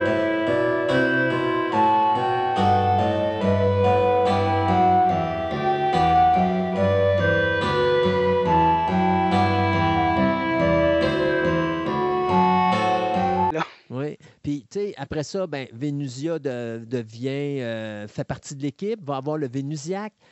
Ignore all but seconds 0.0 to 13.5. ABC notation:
X:1
M:4/4
L:1/16
Q:1/4=71
K:Em
V:1 name="Flute"
e2 d2 c2 c'2 a2 g2 f2 ^d2 | e2 f2 g2 f2 e2 g2 f2 e2 | [K:G] d2 c2 B2 b2 a2 g2 f2 g f | e2 d2 c2 c'2 b2 a2 f2 g a |]
V:2 name="Violin"
E4 E4 F4 A4 | B4 E4 G8 | [K:G] B8 E8- | E8 F8 |]
V:3 name="Harpsichord"
z4 [EF]4 z4 [^DF]4 | z4 [B,G]4 z4 [B,G]4 | [K:G] z4 [B,G]4 z4 [B,G]4 | z4 [Cc]4 z4 [CA]4 |]
V:4 name="Harpsichord" clef=bass
A,,2 B,,2 C,2 B,,2 A,,2 B,,2 G,,2 A,,2 | G,,2 A,,2 G,,2 F,,2 E,,2 D,,2 E,,2 F,,2 | [K:G] G,,2 E,,2 D,,2 F,,2 E,,2 F,,2 G,,2 E,,2 | C,,2 E,,2 D,,2 E,,2 D,,2 F,,2 A,,2 F,,2 |]
V:5 name="Cello" clef=bass
A,,2 B,,2 C,2 B,,2 A,,2 B,,2 G,,2 A,,2 | G,,2 A,,2 G,,2 F,,2 E,,2 D,,2 E,,2 F,,2 | [K:G] G,,2 E,,2 D,,2 F,,2 E,,2 F,,2 G,,2 E,,2 | C,,2 E,,2 D,,2 E,,2 D,,2 F,,2 A,,2 F,,2 |]